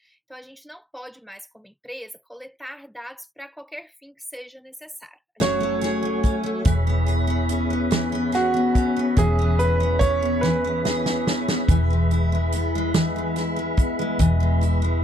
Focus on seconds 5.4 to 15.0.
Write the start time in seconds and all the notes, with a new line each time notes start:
Already playing: F#1 A3 C#4 F#4 G#4 C#5 G#5
5.40 F#3 C#5, snare, closed hi-hat
5.60 A3
5.81 G#4, snare, closed hi-hat
6.03 A3
6.23 C#4, kick, closed hi-hat
6.43 A3
6.65 E1 E3 G#4 E5 B5, kick, closed hi-hat
6.87 B3
7.06 G#4, closed hi-hat
7.27 B3
7.49 C#4, closed hi-hat
7.70 B3
7.91 E3, snare, closed hi-hat
8.12 B3
8.32 F#4 G#4, snare, closed hi-hat
8.54 B3
8.75 C#4, kick, closed hi-hat
8.96 B3
9.17 E1 E3 G#4, kick, closed hi-hat
9.39 B3
9.59 G#4 B4, closed hi-hat
9.80 B3
9.99 C#4 C#5, kick, closed hi-hat
10.22 B3
10.41 E3 B4, snare
10.64 B3
10.85 G#4, snare
11.06 B3, snare
11.27 C#4, snare
11.48 B3, snare
11.68 E1 E3 B4, kick, closed hi-hat
11.90 G#3
12.11 E4, closed hi-hat
12.32 G#3
12.52 B3, closed hi-hat
12.75 G#3
12.94 E3, snare, closed hi-hat
13.16 G#3
13.36 E4, snare, closed hi-hat
13.56 G#3
13.77 B3, kick, closed hi-hat
13.99 G#3
14.19 E1 E3, kick, closed hi-hat
14.40 G#3
14.61 E4, closed hi-hat
14.82 G#3